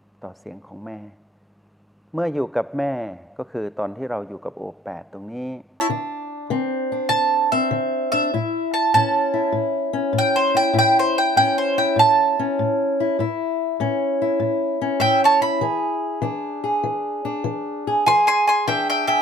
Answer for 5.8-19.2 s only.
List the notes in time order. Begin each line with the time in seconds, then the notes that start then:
Already playing: A5
5.81 E4
5.89 D3 D4
6.50 D3 C4
6.92 D4
7.09 D3 A5
7.52 C4 E5
7.71 D3
8.12 D4 E5
8.34 A2 E4
8.74 A5
8.94 A2 C#4 A5
9.34 E4
9.52 A2
9.93 C#4
10.13 A2
10.18 G5
10.36 C5
10.55 E4 G5
10.73 A2 E4
10.79 G5
10.99 C5
11.18 G5
11.36 A2 C#4 G5
11.58 C5
11.78 E4 G5
11.96 A2 A5
12.39 C#4
12.59 A2
13.00 E4
13.19 A2 E4
13.80 A2 C#4
14.22 E4
14.40 A2
14.81 C#4
15.00 A2 E5 G5
15.24 C#5 A5
15.41 E4 B5
15.61 E3 G#4
16.22 E3 D4
16.64 G#4
16.83 E3
17.25 D4
17.44 E3
17.87 G#4
18.06 E3 G#4 G#5 C6
18.27 G#5 C6
18.48 G#5 C6
18.68 E3 D4 E5 G5
18.90 E5 G5
19.07 G#4 E5 G5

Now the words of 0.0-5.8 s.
ต่อเสียงของแม่เมื่ออยู่กับแม่ก็คือตอนที่เราอยู่กับโอแปดตรงนี้